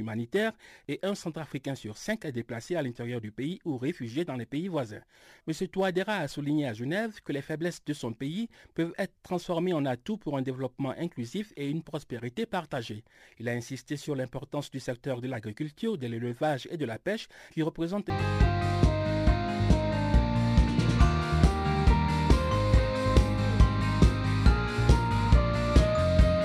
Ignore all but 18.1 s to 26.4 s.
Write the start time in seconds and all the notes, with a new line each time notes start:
Already playing: G3 D#4 G4 C5
18.10 D#4 G4
18.18 G1 G#4 C5, open hi-hat
18.39 G1 A#3 D#4 F4 G4 C5, kick, closed hi-hat
18.61 G1 D#4, open hi-hat
18.72 D#4 G4 C5
18.83 G1 D#4 C5, kick, snare, closed hi-hat
19.05 G#1 G#2 D#3 G#3 C4 D#4, open hi-hat
19.26 G#2 D#3 G#3 C4 D#4 F4, kick, closed hi-hat
19.48 G#3, open hi-hat
19.60 G#1 G#2 D#3 G#3 C4 D#4
19.70 G#1 C4 D#4, kick, snare, closed hi-hat
19.82 G#3 C4 D#4
19.92 G#1 D4 D#4, open hi-hat
20.13 A#1 A#2 D3 F3 A#3 D4, kick, closed hi-hat
20.35 A#1 F3, open hi-hat
20.46 F3 A#3 D4
20.57 A#1 C4, kick, snare
20.68 D4, snare
20.78 A#1 A#2 D3 F3 A#3 D4, snare
20.88 snare
20.99 D#2 D#3 G3 A#3 D4 F4 D6, kick, crash, tambourine
21.10 G3 A#3 D4
21.21 A#3, open hi-hat, tambourine
21.32 D#2
21.43 D#2 G3 G4, kick, snare, hi-hat pedal, ride, tambourine
21.65 D2 D#3 G3 A#3 D4, open hi-hat
21.87 D#2 G3 A#4, kick, hi-hat pedal, ride, tambourine
22.08 D#2 D#3 G3 A#3 D4, open hi-hat, tambourine
22.30 D#2 D#3 G3 A#3 D4 C5, kick, snare, hi-hat pedal, ride, tambourine
22.51 G#1 G#2 D#3 G3 C4 D#4 C6, open hi-hat, tambourine
22.73 G#2 D#3 G3 C4 D#4 C5, kick, hi-hat pedal, ride, tambourine
22.84 G3 C4 D#4
22.95 C4, open hi-hat, tambourine
23.06 G#1
23.16 G#1 G3 G#5, kick, snare, hi-hat pedal, ride, tambourine
23.38 G#1 D#3 G3 C4 D#4, open hi-hat
23.59 G#1 G3 C6, kick, hi-hat pedal, ride, tambourine
23.80 G#1 D#3 G3 C4 D#4, open hi-hat, tambourine
24.02 G#1 D#3 G3 C4 D#4 D#6, kick, snare, hi-hat pedal, ride, tambourine
24.24 G#1 D#3 G3 C4 D#4, open hi-hat, tambourine
24.45 A#1 A#2 F3 G#3 D4 G#4 F6, kick, hi-hat pedal, ride, tambourine
24.56 F3 G#3 D4
24.67 G#3, open hi-hat, tambourine
24.78 A#1
24.89 A#1 F3 A#4, kick, snare, hi-hat pedal, ride, tambourine
25.10 G#1 A#2 F3 G#3 D4, open hi-hat, tambourine
25.32 A#1 F3 D5, kick, hi-hat pedal, ride
25.53 A#1 A#2 F3 G#3 D4, open hi-hat, tambourine
25.75 A#1 A#2 F3 G#3 D4 D#5, kick, snare, hi-hat pedal, ride, tambourine
25.95 F1 F2 C3 D#3 G#3 D#4 D#6, open hi-hat, tambourine
26.18 F2 C3 D#3 G#3 D#4 D#5, kick, hi-hat pedal, ride, tambourine
26.28 D#3 G#3 D#4
26.40 G#3, open hi-hat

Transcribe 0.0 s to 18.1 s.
humanitaire et un Centrafricain sur cinq est déplacé à l'intérieur du pays ou réfugié dans les pays voisins. M. Touadéra a souligné à Genève que les faiblesses de son pays peuvent être transformées en atouts pour un développement inclusif et une prospérité partagée. Il a insisté sur l'importance du secteur de l'agriculture de l'élevage et de la pêche qui représentent